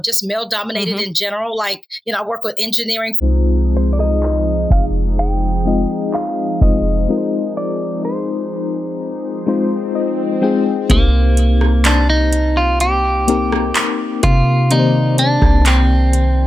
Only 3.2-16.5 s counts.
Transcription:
Already playing: C2 F3 G#3 C4 D#4 F4 G#4 C5
3.28 closed hi-hat
3.77 C5
3.93 D5
3.99 D#5, cross-stick
4.23 clap, closed hi-hat
4.70 F1 F5, kick, closed hi-hat
5.18 G5, closed hi-hat
5.65 G#3 C4 D#4 F4 D#5, closed hi-hat
6.14 F5, clap
6.61 F1 G#3 C4 D#4 F4 C5 D#5, kick
7.08 G#3 C4 D#4 F4 A#4, swell
7.17 C5
7.57 D5
8.05 C5
9.46 G#3 C4 D#4 F4 C5
9.95 D#5
10.42 G#3 C4 D#4 F4 G#4 G5
10.89 C2 A#3 C4 D#4 G4 C5, kick, closed hi-hat
11.37 closed hi-hat
11.61 cross-stick
11.85 D4, clap, closed hi-hat
12.10 D#4
12.33 closed hi-hat
12.57 F4
12.80 G4, closed hi-hat
13.27 A#3 C4 D#4 G4 A#4, closed hi-hat
13.52 cross-stick
13.75 clap, closed hi-hat
14.23 C3 F4, kick, closed hi-hat
14.70 D#3 A#3 C4 D#4 G4 D5, closed hi-hat
14.79 C5
15.18 D4, closed hi-hat
15.42 C2, kick, cross-stick
15.66 C4, clap, closed hi-hat
16.13 closed hi-hat

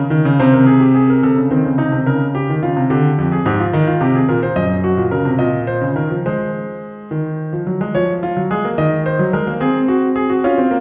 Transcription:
Already playing: A#4
0.10 D#3
0.25 C#3
0.40 C3 C5
0.53 A#4
0.67 G#4
0.80 G4
0.95 G#4
1.10 A#4
1.23 C3 A4
1.37 C#3
1.51 D#3 C4
1.64 C#3
1.78 C3 D#4
1.92 C3
2.06 C#3 A#4
2.35 G4
2.49 D#3
2.62 C#3 F4
2.76 C3
2.90 D3 G4
3.18 F2
3.32 G#4
3.46 G#2 G4
3.60 F4
3.73 D#3 D#4
3.87 F4
4.01 C3 G4
4.15 G#4
4.29 A#2 A#4
4.43 C5
4.56 F#2 D#5
4.84 F#4
4.97 A#2
5.11 C#3 A#4
5.25 C3
5.39 A#2 D#5
5.67 C5
5.82 C#3
5.96 D#3 A#4
6.11 F3
6.26 G#3 C5
7.11 D#3
7.53 F3
7.67 F#3
7.81 G#3
7.95 F3 C#5
8.23 F4
8.37 F#3
8.51 G#3 G#4
8.65 A#3
8.78 D#3 D#5
9.06 C5
9.19 F#3
9.33 G#3 A#4
9.47 A#3
9.60 C4 G#4
9.88 F#4
10.16 G#4
10.30 F#4
10.44 C#4 F4
10.58 C4
10.71 A#3

